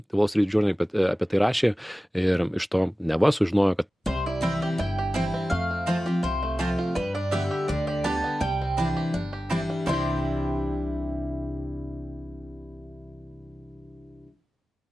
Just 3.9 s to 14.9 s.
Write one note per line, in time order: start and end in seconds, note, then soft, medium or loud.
4.06 4.57 C2 loud
4.06 4.75 C3 medium
4.06 4.42 G3 medium
4.06 4.26 C5 medium
4.26 4.76 E4 medium
4.26 4.44 D5 medium
4.41 4.76 E3 medium
4.41 4.77 G3 medium
4.41 4.94 G3 medium
4.41 4.52 C4 medium
4.41 4.77 C4 medium
4.41 4.52 E4 medium
4.41 4.77 E4 medium
4.41 4.52 C5 loud
4.41 4.61 E5 medium
4.41 4.52 G5 loud
4.62 4.97 G4 medium
4.62 4.67 G5 medium
4.78 5.29 G1 medium
4.78 5.48 G2 medium
4.78 5.14 E4 medium
4.78 5.31 G5 medium
4.98 5.48 G4 medium
5.14 5.49 E3 medium
5.14 5.50 G3 medium
5.14 5.24 C4 loud
5.14 5.50 C4 medium
5.14 5.24 E4 medium
5.14 5.51 E4 medium
5.14 5.50 E4 loud
5.14 5.24 C5 loud
5.14 5.25 G5 loud
5.34 5.51 C4 medium
5.50 6.20 F2 medium
5.50 6.02 F2 medium
5.50 6.03 A3 medium
5.50 6.25 F5 loud
5.71 6.21 C4 medium
5.86 6.05 F3 medium
5.86 6.06 A3 medium
5.86 5.96 C4 medium
5.86 6.06 C4 medium
5.86 5.97 F4 loud
5.86 6.22 F4 medium
5.86 6.04 F4 medium
5.86 5.97 C5 loud
5.86 5.97 A5 medium
6.06 6.24 C4 soft
6.06 6.23 F4 medium
6.06 6.56 G4 medium
6.23 6.74 C2 medium
6.23 6.93 C3 medium
6.23 6.75 F4 medium
6.23 6.75 C5 medium
6.43 6.93 A3 medium
6.59 6.94 F3 medium
6.59 6.94 A3 medium
6.59 6.69 C4 medium
6.59 6.95 C4 medium
6.59 6.69 F4 medium
6.59 6.95 F4 loud
6.59 6.96 G4 medium
6.59 6.69 C5 loud
6.59 6.70 A5 loud
6.78 6.96 F4 medium
6.95 7.47 G2 medium
6.95 7.65 G2 medium
6.95 7.31 G3 medium
6.95 7.14 B4 loud
7.15 7.68 D4 medium
7.15 7.31 D5 medium
7.31 7.67 D3 medium
7.31 8.41 G3 medium
7.31 7.67 G3 medium
7.31 7.41 B3 medium
7.31 7.68 B3 medium
7.31 7.42 G4 medium
7.31 7.68 G4 medium
7.31 7.42 D5 medium
7.31 7.66 E5 loud
7.31 7.42 G5 loud
7.51 7.87 G4 medium
7.68 8.19 D2 medium
7.68 8.03 D3 medium
7.68 8.04 D4 medium
7.68 7.86 D5 loud
7.87 8.96 G4 medium
7.87 8.04 D5 medium
8.04 8.39 D3 medium
8.04 8.39 G3 medium
8.04 8.14 B3 medium
8.04 8.40 B3 medium
8.04 8.64 D4 medium
8.04 8.14 G4 loud
8.04 8.40 G4 loud
8.04 8.15 D5 loud
8.04 8.15 G5 loud
8.04 8.40 A5 loud
8.24 8.41 B3 medium
8.41 8.92 C2 medium
8.41 9.10 C3 medium
8.41 8.93 G3 medium
8.41 9.46 G5 loud
8.61 9.11 C4 medium
8.77 9.12 E3 medium
8.77 9.13 G3 medium
8.77 8.87 C4 medium
8.77 9.13 D4 medium
8.77 8.87 E4 medium
8.77 9.13 E4 medium
8.77 8.87 D5 loud
8.77 8.88 G5 loud
8.96 9.32 G4 medium
9.14 9.65 G1 medium
9.14 9.83 G2 medium
9.14 9.49 D4 medium
9.33 9.83 G4 medium
9.50 9.85 E3 medium
9.50 9.86 G3 loud
9.50 9.60 C4 loud
9.50 9.87 D4 medium
9.50 9.86 D4 medium
9.50 9.60 E4 loud
9.50 9.86 E4 medium
9.50 9.60 D5 loud
9.50 9.60 G5 loud
9.70 9.86 G3 medium
9.86 14.23 C2 loud
9.86 14.26 C3 medium
9.86 14.27 E3 medium
9.86 14.23 G3 medium
9.86 14.27 G3 medium
9.86 14.26 C4 medium
9.86 14.24 C4 medium
9.86 14.28 D4 loud
9.86 14.27 E4 medium
9.86 14.28 E4 medium
9.86 14.27 D5 medium
9.86 14.28 G5 medium
9.86 14.23 C6 medium
9.91 14.25 E4 medium
9.91 14.26 G4 medium